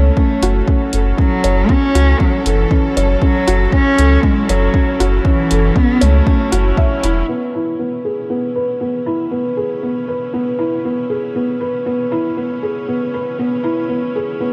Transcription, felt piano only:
0.00 0.17 C#4 medium
0.00 0.93 A4 medium
0.00 0.16 C#5 medium
0.17 0.41 C#4 medium
0.43 0.57 F#4 medium
0.68 0.92 C#4 medium
0.93 1.17 A4 medium
1.17 1.42 C#4 medium
1.44 1.68 C#5 medium
1.69 1.94 C#4 medium
1.95 2.10 F#4 medium
2.20 2.44 C#4 medium
2.46 2.70 A4 medium
2.71 2.95 C#4 medium
2.97 3.21 C#5 medium
3.22 3.46 C#4 medium
3.47 3.62 F#4 loud
3.72 3.97 C#4 medium
3.98 4.23 A4 medium
4.24 4.48 C#4 medium
4.49 4.74 C#5 medium
4.75 4.99 C#4 medium
5.00 5.15 F#4 loud
5.26 5.50 C#4 medium
5.51 5.75 A4 medium
5.76 6.01 C#4 medium
6.01 6.26 C#5 medium
6.27 6.51 C#4 medium
6.52 6.77 F#4 loud
6.77 7.02 E5 medium
7.03 7.28 E4 loud
7.29 7.53 B3 medium
7.55 7.69 E4 medium
7.79 8.04 B3 medium
8.05 8.29 G#4 medium
8.30 8.54 B3 medium
8.55 8.80 B4 medium
8.81 9.05 B3 medium
9.06 9.21 E4 medium
9.31 9.56 B3 medium
9.57 9.82 G#4 medium
9.83 10.07 B3 medium
10.08 10.33 B4 medium
10.34 10.58 B3 medium
10.59 10.74 E4 medium
10.85 11.09 B3 medium
11.10 11.34 G#4 medium
11.36 11.60 B3 medium
11.61 11.85 B4 medium
11.86 12.10 B3 medium
12.12 12.26 E4 medium
12.37 12.62 B3 medium
12.63 12.87 G#4 medium
12.88 13.12 B3 medium
13.14 13.38 B4 medium
13.39 13.63 B3 medium
13.64 13.79 E4 medium
13.89 14.14 B3 medium
14.16 14.40 G#4 medium
14.41 14.52 B3 medium

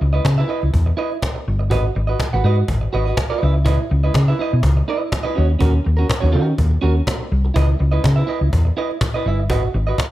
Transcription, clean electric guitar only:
0.01 muted clean electric guitar stroke soft
0.13 0.24 E4 soft
0.13 0.24 B4 medium
0.13 0.25 D#5 medium
0.25 muted clean electric guitar stroke soft
0.38 0.47 E4 soft
0.38 0.48 B4 medium
0.38 0.49 E5 medium
0.48 0.68 E4 medium
0.48 0.62 B4 medium
0.48 0.60 D#5 medium
0.62 muted clean electric guitar stroke soft
0.86 muted clean electric guitar stroke soft
0.97 1.17 E4 medium
0.97 1.11 B4 medium
0.97 1.10 D#5 medium
1.11 muted clean electric guitar stroke soft
1.22 muted clean electric guitar stroke soft
1.35 muted clean electric guitar stroke soft
1.59 muted clean electric guitar stroke soft
1.70 1.90 F#4 medium
1.70 1.84 B4 medium
1.70 1.83 D#5 medium
1.84 muted clean electric guitar stroke soft
1.95 muted clean electric guitar stroke soft
2.07 2.18 F#4 soft
2.07 2.19 B4 medium
2.07 2.19 D#5 medium
2.19 muted clean electric guitar stroke soft
2.33 2.43 F#4 soft
2.33 2.44 B4 medium
2.33 2.45 F#5 medium
2.44 2.63 F#4 medium
2.44 2.58 B4 medium
2.44 2.57 D#5 medium
2.58 muted clean electric guitar stroke soft
2.70 muted clean electric guitar stroke soft
2.81 muted clean electric guitar stroke soft
2.93 3.07 F#4 medium
2.93 3.06 B4 medium
2.93 3.04 D#5 medium
3.05 3.16 F#4 medium
3.05 3.17 B4 medium
3.05 3.17 D#5 medium
3.17 muted clean electric guitar stroke soft
3.30 3.41 F#4 medium
3.30 3.42 B4 medium
3.30 3.43 D#5 medium
3.42 3.57 E4 soft
3.42 3.54 B4 medium
3.42 3.54 E5 medium
3.54 muted clean electric guitar stroke soft
3.65 3.84 E4 medium
3.65 3.78 B4 medium
3.65 3.76 D#5 medium
3.78 muted clean electric guitar stroke soft
3.90 muted clean electric guitar stroke soft
4.04 4.14 E4 soft
4.04 4.15 B4 soft
4.04 4.15 D#5 soft
4.15 muted clean electric guitar stroke soft
4.28 4.38 E4 soft
4.28 4.39 B4 soft
4.28 4.41 E5 medium
4.39 4.58 E4 medium
4.39 4.52 B4 medium
4.39 4.52 D#5 loud
4.53 muted clean electric guitar stroke soft
4.77 muted clean electric guitar stroke soft
4.88 5.08 E4 medium
4.88 5.01 B4 medium
4.88 5.00 D#5 medium
5.01 muted clean electric guitar stroke soft
5.12 muted clean electric guitar stroke soft
5.23 5.36 E4 medium
5.23 5.37 B4 medium
5.23 5.43 D#5 medium
5.35 5.51 C#4 medium
5.35 5.49 F#4 medium
5.35 5.48 C#5 medium
5.48 muted clean electric guitar stroke soft
5.59 5.79 C#4 medium
5.59 5.74 F#4 medium
5.59 5.72 A#4 medium
5.74 muted clean electric guitar stroke soft
5.85 muted clean electric guitar stroke soft
5.97 6.07 C#4 medium
5.97 6.08 F#4 medium
5.97 6.08 A#4 medium
6.08 muted clean electric guitar stroke soft
6.20 6.31 C#4 soft
6.20 6.31 F#4 soft
6.20 6.33 C#5 medium
6.32 6.53 C#4 medium
6.32 6.47 F#4 medium
6.32 6.45 A#4 medium
6.47 muted clean electric guitar stroke soft
6.70 muted clean electric guitar stroke soft
6.81 7.01 C#4 medium
6.81 6.96 F#4 medium
6.81 6.94 A#4 medium
6.95 muted clean electric guitar stroke soft
7.07 muted clean electric guitar stroke soft
7.20 muted clean electric guitar stroke soft
7.45 muted clean electric guitar stroke soft
7.54 7.74 E4 medium
7.54 7.67 B4 medium
7.54 7.66 D#5 medium
7.67 muted clean electric guitar stroke soft
7.79 muted clean electric guitar stroke soft
7.92 8.02 E4 medium
7.92 8.02 B4 medium
7.92 8.03 D#5 medium
8.03 muted clean electric guitar stroke soft
8.16 8.26 E4 soft
8.16 8.27 B4 soft
8.16 8.29 E5 medium
8.27 8.47 E4 medium
8.27 8.40 B4 medium
8.27 8.39 D#5 medium
8.40 muted clean electric guitar stroke soft
8.65 muted clean electric guitar stroke soft
8.77 8.96 E4 medium
8.77 8.90 B4 medium
8.77 8.88 D#5 medium
8.90 muted clean electric guitar stroke soft
9.02 muted clean electric guitar stroke soft
9.14 9.25 E4 medium
9.14 9.26 B4 medium
9.14 9.27 D#5 medium
9.26 9.41 E4 medium
9.26 9.40 B4 medium
9.26 9.39 E5 medium
9.40 muted clean electric guitar stroke medium
9.50 9.69 F#4 medium
9.50 9.63 B4 medium
9.50 9.62 D#5 medium
9.63 muted clean electric guitar stroke soft
9.75 muted clean electric guitar stroke soft
9.87 9.96 F#4 soft
9.87 9.97 B4 medium
9.87 9.98 D#5 medium
9.98 muted clean electric guitar stroke soft

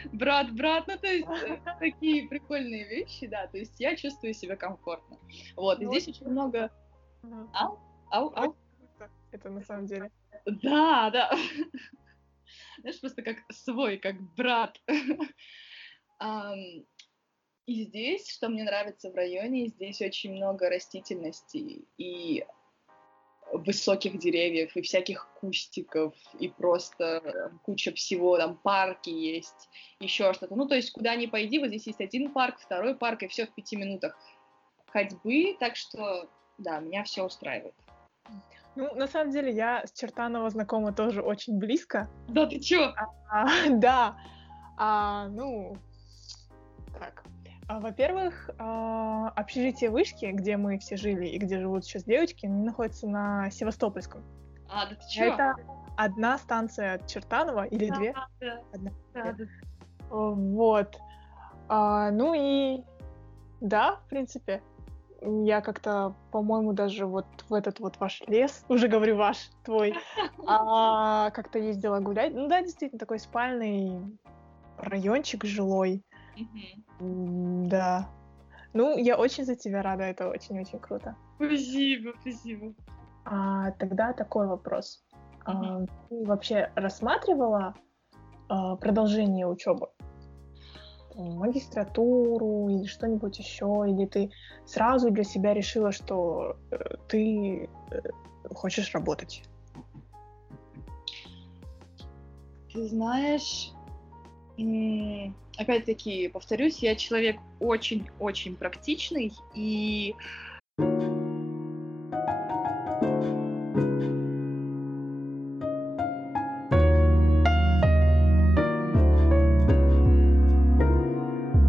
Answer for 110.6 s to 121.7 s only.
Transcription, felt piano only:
110.78 112.97 D#3 medium
110.78 112.98 A#3 medium
110.78 112.98 F4 medium
110.78 112.99 F#4 medium
110.78 112.99 C#5 medium
112.12 112.27 D#5 soft
112.12 112.27 F#5 medium
112.28 112.48 F5 medium
112.28 112.48 G#5 medium
112.49 112.64 F#5 medium
112.49 112.64 A#5 medium
112.65 112.86 F5 medium
112.65 112.85 G#5 medium
112.86 113.22 D#5 medium
112.86 113.22 F#5 medium
113.01 113.76 D3 medium
113.01 113.76 A3 medium
113.01 113.76 E4 medium
113.01 113.76 F#4 medium
113.01 113.76 C5 medium
113.74 116.68 C#3 medium
113.74 116.68 G#3 medium
113.74 116.68 D#4 medium
113.74 116.69 F4 medium
113.74 116.69 B4 medium
115.61 115.96 D#5 medium
115.98 116.33 F5 medium
116.35 116.70 G#5 medium
116.71 117.75 D#3 medium
116.71 117.75 A#3 medium
116.71 117.75 F4 medium
116.71 117.75 F#4 medium
116.71 116.80 B4 medium
116.79 117.79 C#5 loud
118.57 118.94 D#3 medium
118.57 118.94 A#3 medium
118.57 118.95 F4 medium
118.57 118.93 F#4 medium
118.57 118.95 A#4 medium
118.94 119.56 D3 medium
118.94 119.56 A3 medium
118.94 119.56 E4 medium
118.94 119.56 F#4 medium
118.94 119.57 C5 medium
119.68 120.45 C#3 medium
119.68 120.45 B3 medium
119.68 120.45 D#4 medium
119.68 120.45 F4 medium
119.68 120.45 C#5 loud
120.79 121.68 C#3 medium
120.79 121.68 B3 medium
120.79 121.68 D#4 medium
120.79 120.87 E4 medium
120.79 121.68 A#4 medium
120.86 121.68 F4 medium

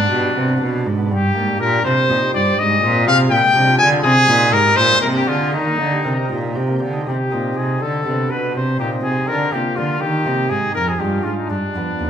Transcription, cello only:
0.00 0.10 G#2 medium
0.11 0.35 B2 medium
0.36 0.61 C3 medium
0.61 0.88 B2 medium
0.87 1.13 G#2 medium
1.11 1.36 G2 medium
1.36 1.60 G#2 medium
1.61 1.84 A#2 medium
1.85 1.93 C3 medium
2.10 2.18 A#2 medium
2.35 2.58 G2 medium
2.58 2.82 G#2 medium
2.83 3.09 A#2 medium
3.07 3.30 C3 medium
3.31 3.39 A#2 medium
3.56 3.79 C3 medium
3.80 4.03 D3 medium
4.04 4.12 C3 medium
4.28 4.54 A#2 medium
4.53 4.77 G#2 medium
4.78 5.02 A#2 medium
5.03 5.27 C3 medium
5.28 5.55 D3 medium
5.54 5.79 D#3 medium
5.79 6.04 D3 medium
6.05 6.13 C3 medium
6.31 6.58 A#2 medium
6.57 6.82 C3 medium
6.83 7.07 D3 medium
7.08 7.16 C3 medium
7.33 7.57 A#2 soft
7.58 7.82 C3 soft
7.83 8.06 D3 medium
8.07 8.31 C3 soft
8.32 8.57 B2 medium
8.56 8.80 C3 medium
8.81 9.04 A#2 medium
9.04 9.28 C3 medium
9.29 9.53 D3 medium
9.54 9.62 C3 medium
9.78 10.01 D3 medium
10.02 10.28 D#3 medium
10.26 10.50 C3 medium
10.51 10.59 G#2 medium
10.76 11.00 F2 medium
11.00 11.24 G2 medium
11.25 11.33 G#2 soft
11.50 11.58 G2 medium
11.75 11.83 F2 soft
12.01 12.10 D#2 soft

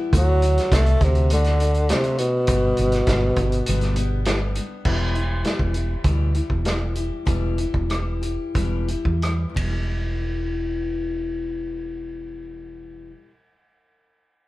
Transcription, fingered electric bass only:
0.13 0.57 D2 loud
0.72 0.94 C2 loud
1.01 1.91 D2 loud
2.49 2.71 G1 medium
2.79 3.01 G1 loud
3.07 3.30 G1 loud
3.37 3.60 G1 medium
3.69 4.58 G1 loud
4.85 5.42 E1 medium
5.60 5.94 E1 medium
6.04 6.39 D2 medium
6.50 7.09 E1 medium
7.27 7.64 E1 medium
7.74 8.36 E1 medium
8.55 8.93 E1 medium
9.05 9.45 E2 medium
9.56 13.11 E1 medium

